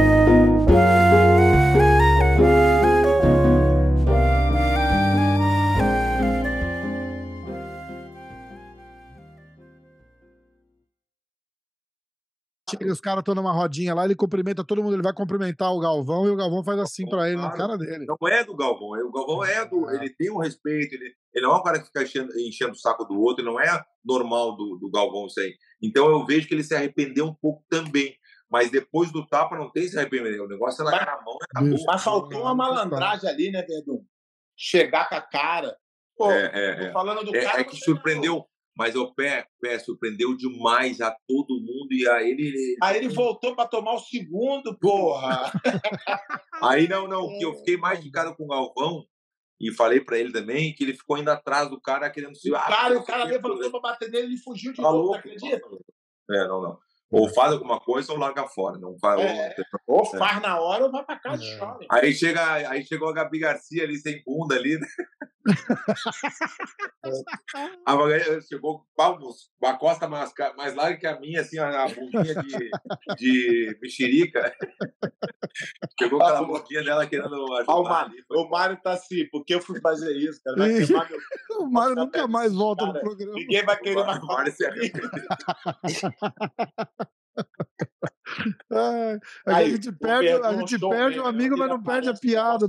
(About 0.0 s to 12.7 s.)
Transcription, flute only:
0, 0, Header, 1, 2, 480
1, 0, Start_track
1, 0, Key_signature, -3, "major"
1, 0, Tempo, 422833
1, 781, Time_signature, 4, 2, 24, 8
1, 14388, End_track
2, 0, Start_track
2, 0, Title_t, "Flute"
2, 0, Program_c, 0, 73
2, 0, Note_on_c, 0, 75, 93
2, 528, Note_off_c, 0, 75, 0
2, 833, Note_on_c, 0, 77, 98
2, 1570, Note_on_c, 0, 78, 95
2, 1587, Note_off_c, 0, 77, 0
2, 2042, Note_on_c, 0, 80, 90
2, 2059, Note_off_c, 0, 78, 0
2, 2268, Note_on_c, 0, 82, 99
2, 2285, Note_off_c, 0, 80, 0
2, 2507, Note_on_c, 0, 78, 87
2, 2524, Note_off_c, 0, 82, 0
2, 2724, Note_off_c, 0, 78, 0
2, 2744, Note_on_c, 0, 77, 96
2, 3221, Note_on_c, 0, 80, 93
2, 3238, Note_off_c, 0, 77, 0
2, 3450, Note_on_c, 0, 73, 82
2, 3467, Note_off_c, 0, 80, 0
2, 4397, Note_off_c, 0, 73, 0
2, 4666, Note_on_c, 0, 77, 85
2, 5093, Note_off_c, 0, 77, 0
2, 5147, Note_on_c, 0, 77, 84
2, 5404, Note_on_c, 0, 79, 93
2, 5421, Note_off_c, 0, 77, 0
2, 5878, Note_on_c, 0, 80, 86
2, 5895, Note_off_c, 0, 79, 0
2, 6091, Note_off_c, 0, 80, 0
2, 6114, Note_on_c, 0, 82, 92
2, 6583, Note_on_c, 0, 79, 98
2, 6600, Note_off_c, 0, 82, 0
2, 7069, Note_on_c, 0, 77, 87
2, 7086, Note_off_c, 0, 79, 0
2, 7286, Note_off_c, 0, 77, 0
2, 7312, Note_on_c, 0, 74, 86
2, 8202, Note_off_c, 0, 74, 0
2, 8513, Note_on_c, 0, 77, 90
2, 9163, Note_off_c, 0, 77, 0
2, 9237, Note_on_c, 0, 79, 89
2, 9723, Note_on_c, 0, 80, 89
2, 9740, Note_off_c, 0, 79, 0
2, 9933, Note_off_c, 0, 80, 0
2, 9951, Note_on_c, 0, 79, 85
2, 10424, Note_on_c, 0, 77, 85
2, 10441, Note_off_c, 0, 79, 0
2, 10644, Note_on_c, 0, 74, 76
2, 10661, Note_off_c, 0, 77, 0
2, 10873, Note_off_c, 0, 74, 0
2, 10890, Note_on_c, 0, 72, 74
2, 11100, Note_off_c, 0, 72, 0
2, 11149, Note_on_c, 0, 72, 71
2, 12039, Note_off_c, 0, 72, 0
2, 14388, End_track
0, 0, End_of_file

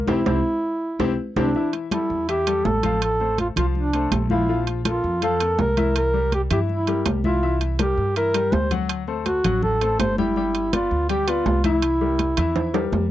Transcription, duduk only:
0, 0, Header, 1, 2, 480
1, 0, Start_track
1, 0, Tempo, 367197
1, 99, Time_signature, 4, 2, 24, 8
1, 17136, End_track
2, 0, Start_track
2, 0, Title_t, "Duduk"
2, 0, Program_c, 0, 69
2, 88, Note_on_c, 0, 64, 97
2, 1485, Note_off_c, 0, 64, 0
2, 1789, Note_on_c, 0, 62, 83
2, 2233, Note_off_c, 0, 62, 0
2, 2515, Note_on_c, 0, 64, 82
2, 2957, Note_off_c, 0, 64, 0
2, 2998, Note_on_c, 0, 67, 91
2, 3483, Note_on_c, 0, 69, 86
2, 3503, Note_off_c, 0, 67, 0
2, 3956, Note_off_c, 0, 69, 0
2, 3962, Note_on_c, 0, 69, 91
2, 4402, Note_off_c, 0, 69, 0
2, 4441, Note_on_c, 0, 65, 83
2, 4546, Note_off_c, 0, 65, 0
2, 4682, Note_on_c, 0, 65, 77
2, 4787, Note_off_c, 0, 65, 0
2, 4926, Note_on_c, 0, 62, 82
2, 5365, Note_off_c, 0, 62, 0
2, 5645, Note_on_c, 0, 64, 91
2, 6085, Note_off_c, 0, 64, 0
2, 6366, Note_on_c, 0, 65, 84
2, 6805, Note_off_c, 0, 65, 0
2, 6840, Note_on_c, 0, 69, 96
2, 7282, Note_off_c, 0, 69, 0
2, 7325, Note_on_c, 0, 70, 91
2, 7765, Note_off_c, 0, 70, 0
2, 7807, Note_on_c, 0, 70, 102
2, 8245, Note_off_c, 0, 70, 0
2, 8292, Note_on_c, 0, 67, 93
2, 8395, Note_off_c, 0, 67, 0
2, 8522, Note_on_c, 0, 67, 86
2, 8627, Note_off_c, 0, 67, 0
2, 8763, Note_on_c, 0, 64, 89
2, 9203, Note_off_c, 0, 64, 0
2, 9473, Note_on_c, 0, 65, 91
2, 9917, Note_off_c, 0, 65, 0
2, 10190, Note_on_c, 0, 67, 97
2, 10635, Note_off_c, 0, 67, 0
2, 10679, Note_on_c, 0, 70, 106
2, 11157, Note_on_c, 0, 72, 92
2, 11176, Note_off_c, 0, 70, 0
2, 11392, Note_off_c, 0, 72, 0
2, 12113, Note_on_c, 0, 66, 90
2, 12555, Note_off_c, 0, 66, 0
2, 12590, Note_on_c, 0, 69, 101
2, 13033, Note_off_c, 0, 69, 0
2, 13067, Note_on_c, 0, 72, 97
2, 13289, Note_off_c, 0, 72, 0
2, 13310, Note_on_c, 0, 64, 93
2, 13976, Note_off_c, 0, 64, 0
2, 14037, Note_on_c, 0, 65, 95
2, 14476, Note_off_c, 0, 65, 0
2, 14508, Note_on_c, 0, 67, 91
2, 14753, Note_on_c, 0, 65, 102
2, 14773, Note_off_c, 0, 67, 0
2, 15221, Note_off_c, 0, 65, 0
2, 15229, Note_on_c, 0, 64, 90
2, 16849, Note_off_c, 0, 64, 0
2, 17136, End_track
0, 0, End_of_file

